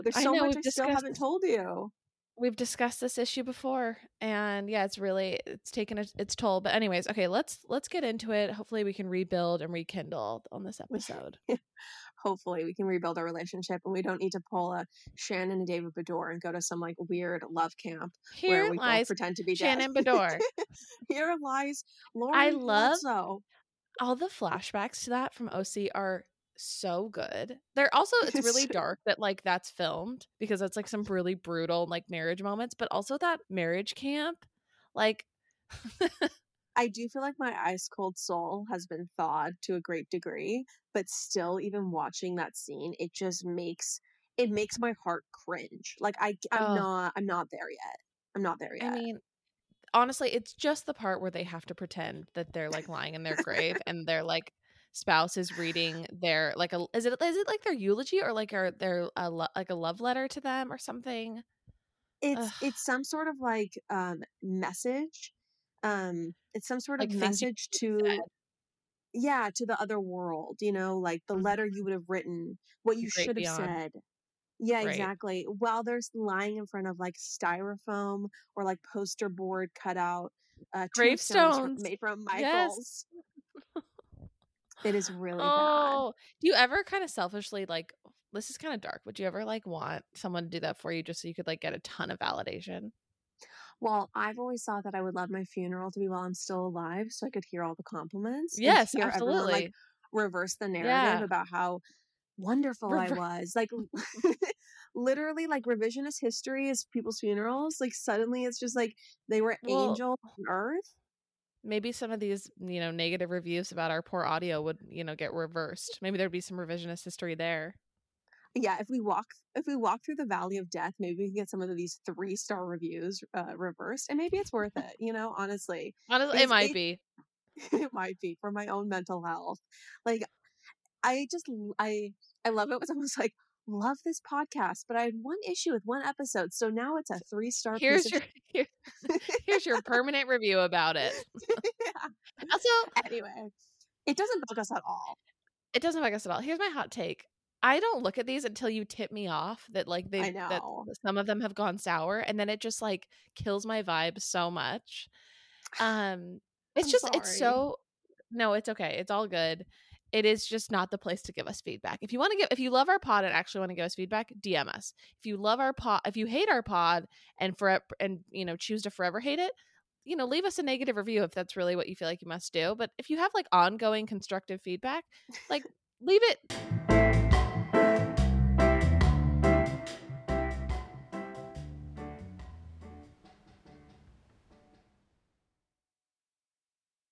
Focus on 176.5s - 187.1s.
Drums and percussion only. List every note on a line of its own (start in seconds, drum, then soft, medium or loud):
176.90 closed hi-hat medium
177.13 closed hi-hat soft
177.31 kick loud
177.31 cross-stick loud
177.31 closed hi-hat loud
177.74 open hi-hat soft
177.96 closed hi-hat medium
178.17 closed hi-hat medium
178.60 closed hi-hat medium
178.81 closed hi-hat medium
179.01 kick loud
179.01 cross-stick loud
179.01 closed hi-hat loud
179.43 closed hi-hat medium
179.66 closed hi-hat medium
179.86 closed hi-hat medium
180.28 closed hi-hat medium
180.51 closed hi-hat soft
180.69 kick loud
180.69 cross-stick loud
180.69 closed hi-hat loud
181.12 closed hi-hat medium
181.34 closed hi-hat medium
181.55 closed hi-hat medium
181.97 closed hi-hat medium
182.18 closed hi-hat medium
182.39 kick loud
182.39 cross-stick loud
182.39 closed hi-hat loud
182.81 closed hi-hat medium
183.03 closed hi-hat soft
183.24 snare medium
183.46 snare soft
183.65 snare medium
183.88 snare medium
184.07 kick loud
184.07 mid tom medium
184.29 mid tom medium
184.50 snare loud
184.73 snare medium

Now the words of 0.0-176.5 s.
there's i so know much I still haven't told you. we've discussed this issue before and yeah it's really it's taken a, its toll but anyways okay let's let's get into it hopefully we can rebuild and rekindle on this episode hopefully we can rebuild our relationship and we don't need to pull a Shannon and David Beador and go to some like weird love camp where here we both lies pretend to be shannon dead. beador Here lies Lauren i love Bledsoe. All the flashbacks to that from oc are so good they're also it's really dark that like that's filmed because it's like some really brutal like marriage moments but also that marriage camp like I do feel like my ice cold soul has been thawed to a great degree, but still, even watching that scene, it just makes it makes my heart cringe. Like I, I'm oh not, I'm not there yet. I'm not there yet. i mean honestly it's just the part where they have to pretend that they're like lying in their grave and their like spouse is reading their like a is it is it like their eulogy or like are their a lo- like a love letter to them or something? It's Ugh, it's some sort of like um message um it's some sort of like you message said. to yeah to the other world you know like the Mhm. letter you would have written what you great should have beyond. said yeah right. exactly. While they're lying in front of like styrofoam or like poster board cutout uh gravestones. made from yes. Michaels. It is really bad. Oh do you ever kind of selfishly like this is kind of dark would you ever like want someone to do that for you just so you could like get a ton of validation? Well i've always thought that i would love my funeral to be while i'm still alive so i could hear all the compliments yes hear everyone like absolutely. reverse the narrative yeah. about how wonderful I was. Like literally like revisionist history is people's funerals. Like suddenly it's just like they were Well- angels on earth. Maybe some of these, you know, negative reviews about our poor audio would, you know, get reversed. Maybe there'd be some revisionist history there. Yeah, if we walk if we walk through the valley of death, maybe we can get some of these three star reviews uh, reversed, and maybe it's worth it. You know, honestly, Honestly, it might it- be. it might be for my own mental health. Like, I just I I love it. It was almost like, "Love this podcast," but I had one issue with one episode, so now it's a three star. Here's your here, here's your permanent review about it. yeah. Also, Anyway, it doesn't bug us at all. it doesn't bug us at all. Here's my hot take. I don't look at these until you tip me off that like they that some of them have gone sour and then it just like kills my vibe so much. Um it's I'm just it's so no, it's okay. It's all good. It is just not the place to give us feedback. If you want to give if you love our pod and actually want to give us feedback, DM us. If you love our pod, if you hate our pod and for and you know choose to forever hate it, you know, leave us a negative review if that's really what you feel like you must do. But if you have like ongoing constructive feedback, like leave it